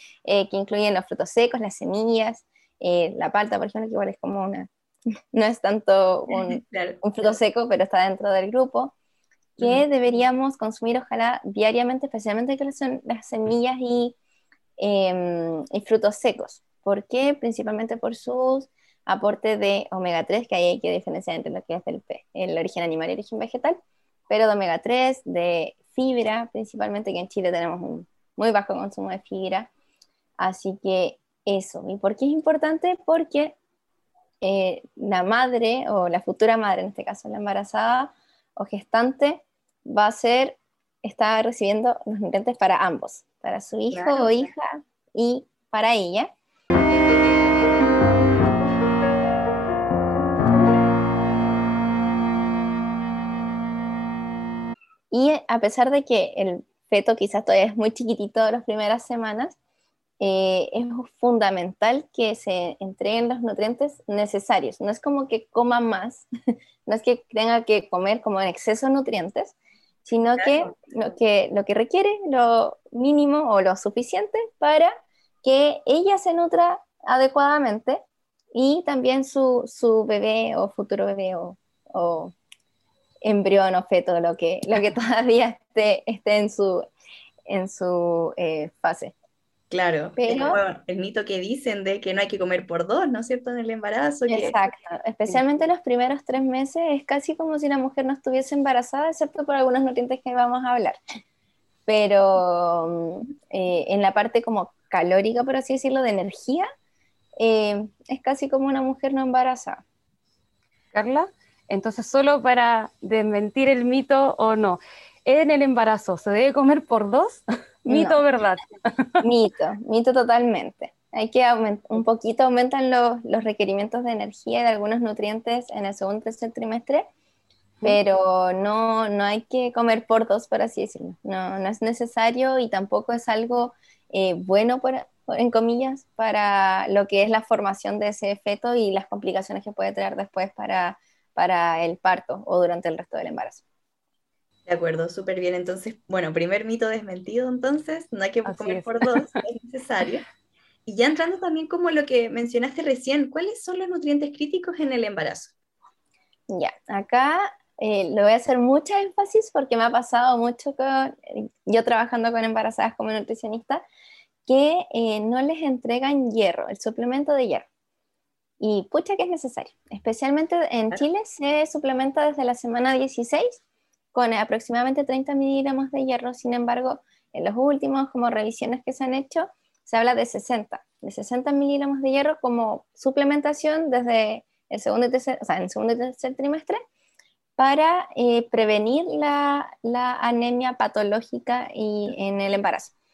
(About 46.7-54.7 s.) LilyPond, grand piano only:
\new Staff \with { instrumentName = "Grand piano" } { \time 3/4 \key bes \minor \tempo 4 = 83 \tuplet 3/2 { c,8 c'8 bes'8 c''8 ees''8 bes'8 ees'8 g,8 c'8 } | \tuplet 3/2 { bes,,8 des'8 bes'8 des''8 f''8 bes'8 f'8 f,8 des'8 } | <bes,, bes, des' f' bes' f''>2.~ | <bes,, bes, des' f' bes' f''>2. | }